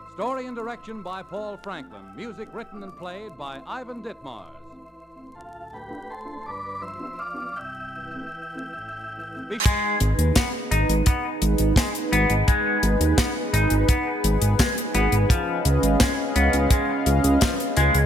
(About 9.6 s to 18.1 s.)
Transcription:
<<
  \new Staff \with { instrumentName = "Analog synth pad" } { \time 4/4 \key gis \minor \tempo 4 = 85 <dis' gis' b'>1~ | <dis' gis' b'>1 | <cis' dis'' eis''>1 | }
  \new Staff \with { instrumentName = "Clean electric guitar" } { \time 4/4 \key gis \minor gis8 r8 b8 dis'8 b8 r8 gis8 b8 | gis8 r8 b8 dis'8 b8 r8 gis8 b8 | eis8 r8 gis8 b8 gis8 r8 eis8 gis8 | }
  \new Staff \with { instrumentName = "Analog synth bass" } { \clef bass \time 4/4 \key gis \minor r8 gis,,16 dis,16 r8 gis,,16 gis,,16 r8 gis,,16 gis,,16 r8 gis,,16 gis,,16 | r8 gis,,16 dis,16 r8 gis,,16 gis,,16 r8 gis,,16 gis,,16 r8 gis,,16 gis,,16 | r8 cis,16 gis,,16 r8 cis,16 cis,16 r8 cis,16 cis,16 r8 cis,16 cis,16 | }
  \new DrumStaff \with { instrumentName = "Drums" } \drummode { \time 4/4 <hh bd>8 hh16 hh16 <hh bd sn>8 hh16 hh16 <hh bd>8 hh16 hh16 <hh bd sn>16 hh16 hh16 hh16 | <hh bd>8 hh16 hh16 <hh bd sn>8 hh16 hh16 <hh bd>8 hh16 hh16 <hh bd sn>16 hh16 hh16 hh16 | <hh bd>8 hh16 hh16 <hh bd sn>8 hh16 hh16 <hh bd>8 hh16 hh16 <hh bd sn>16 hh16 hh16 hh16 | }
>>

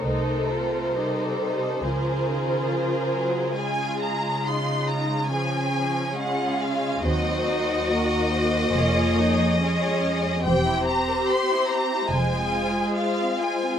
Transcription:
<<
  \new Staff \with { instrumentName = "Violin section" } { \time 4/4 \key des \major \tempo 4 = 69 c''1 | aes''8 bes''8 c'''8 bes''8 aes''4 ges''8 f''8 | ees''1 | g''8 bes''8 c'''8 bes''8 aes''4 f''8 aes''8 | }
  \new Staff \with { instrumentName = "Violin section" } { \time 4/4 \key des \major << { bes'2 bes'4 aes'4 | aes'4 f'4 aes'4 aes'4 | c''4 bes'8 c''8 des''4 des''4 | c''1 | } \\ { a'4 a'4 aes'4 bes'4 | aes'2 aes'4 f'4 | ges'2 aes'4 aes'4 | c'16 e'16 g'16 bes'16 g'16 e'16 c'16 e'16 aes16 c'16 f'16 aes'16 f'16 c'16 aes16 c'16 | } >> }
  \new Staff \with { instrumentName = "Viola section" } { \time 4/4 \key des \major << { ees'8 f'8 ees'8 ees'8 f'2 | f'4 ees'4 des'2 | c'8 ees'8 ges'4 f'8 ees'8 des'4 | g'2 f'2 | } \\ { a4 g4 f8 ees8 f8 ges8 | aes2 f8 f8 aes4 | ges4 bes2 aes4 | c'2 aes2 | } >> }
  \new Staff \with { instrumentName = "Cello section" } { \clef bass \time 4/4 \key des \major c2 des2~ | des1 | ees,2 f,2 | e,4 r4 f,4 r4 | }
  \new Staff \with { instrumentName = "Double bass section" } { \clef bass \time 4/4 \key des \major c,4 r4 des,4 r4 | r1 | ees,4 r4 f,,4 r4 | e,,4 r4 f,,4 r4 | }
>>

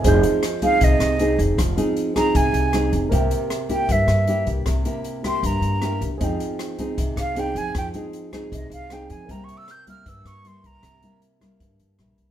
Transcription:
<<
  \new Staff \with { instrumentName = "Flute" } { \time 4/4 \key f \minor \tempo 4 = 156 r4. f''8 ees''4. r8 | r4. bes''8 aes''4. r8 | r4. g''8 e''4. r8 | r4. c'''8 bes''4. r8 |
r2 r8 f''8 g''8 aes''8 | g''8 r4. ees''8 f''8 g''8 aes''8 | \tuplet 3/2 { bes''8 des'''8 e'''8 } g'''8 f'''8 e'''8 des'''8 c'''8 bes''8~ | bes''4 r2. | }
  \new Staff \with { instrumentName = "Grand piano" } { \time 4/4 \key f \minor <aes' c'' ees'' g'''>1~ | <aes' c'' ees'' g'''>1 | <bes' c'' e'' g''>1~ | <bes' c'' e'' g''>1 |
<aes' c'' ees'' g''>1~ | <aes' c'' ees'' g''>1 | <bes' c'' e'' g''>1~ | <bes' c'' e'' g''>1 | }
  \new Staff \with { instrumentName = "Nylon-string guitar" } { \time 4/4 \key f \minor << { <c' ees' aes'>4 r8 <c' ees' aes'>4. <c' ees' aes'>4 | r8 <c' ees' aes'>4 <c' ees' aes'>4. <c' ees' aes'>4 | <bes e' g'>4 r8 <bes e' g'>4. <bes e' g'>4~ | <bes e' g'>8 <bes e' g'>4 <bes e' g'>4. <bes e' g'>8 r8 |
<c' ees' aes'>4. <c' ees' aes'>4. <c' ees' aes'>4~ | <c' ees' aes'>8 <c' ees' aes'>4 <c' ees' aes'>4. <c' ees' aes'>4 | <g bes e'>4 r8 <g bes e'>4. <g bes e'>4~ | <g bes e'>8 <g bes e'>4 <g bes e'>4. <g bes e'>4 | } \\ { f2 c2 | f2 c2 | c2 g,2 | c2 g,2 |
f2 c2 | f2 c2 | c2 g,2 | c2 g,2 | } >> }
  \new Staff \with { instrumentName = "Upright bass" } { \clef bass \time 4/4 \key f \minor f,,8 r4. c,8 c,4 f,,8 | f,,8 r4. c,8 c,4 f,,8 | c,8 r4. g,8 g,4 c,8 | c,8 r4. g,8 g,4 c,8 |
f,8 r4. c,8 c,4 f,8 | f,8 r4. c,8 c,4 f,8 | c,8 r4. g,8 g,4 c,8 | c,8 r4. g,8 g,8 bes,,8 c,8 | }
  \new DrumStaff \with { instrumentName = "Drums" } \drummode { \time 4/4 <hh bd>8 hh8 <hh ss>8 <hh bd>8 <hh bd>8 <hh ss>8 hh8 <hh bd>8 | <hh bd ss>8 hh8 hh8 <hh bd ss>8 <hh bd>8 hh8 <hh ss>8 <hh bd>8 | <hh bd>8 hh8 <hh ss>8 <hh bd>8 <hh bd>8 <hh ss>8 hh8 <hh bd>8 | <hh bd ss>8 hh8 hh8 <hh bd ss>8 <hh bd>8 hh8 <hh ss>8 <hh bd>8 |
<hh bd>8 hh8 <hh ss>8 <hh bd>8 <hh bd>8 <hh ss>8 hh8 <hh bd>8 | <hh bd ss>8 hh8 hh8 <hh bd ss>8 <hh bd>8 hh8 <hh ss>8 <hh bd>8 | <hh bd>8 hh8 <hh ss>8 <hh bd>8 <hh bd>8 <hh ss>8 hh8 <hh bd>8 | <hh bd ss>8 hh8 hh8 <hh bd ss>8 <hh bd>8 hh8 <hh ss>8 <hh bd>8 | }
>>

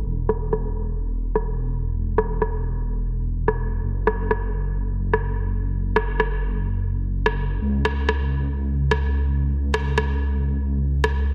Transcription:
<<
  \new Staff \with { instrumentName = "Detuned saw bass" } { \clef bass \time 4/4 \key cis \dorian \tempo 4 = 127 e,,1~ | e,,1 | fis,,1~ | fis,,1 |
cis,1~ | cis,1 | }
  \new DrumStaff \with { instrumentName = "Drums" } \drummode { \time 4/4 r8 ss8 ss4 r8. ss16 r4 | r8 ss8 ss4 r4 r16 ss8. | r8 ss8 ss4 r8. ss16 r4 | r8 ss8 ss4 r4 r16 ss8. |
r8 ss8 ss4 r8. ss16 r4 | r8 ss8 ss4 r4 r16 ss8. | }
>>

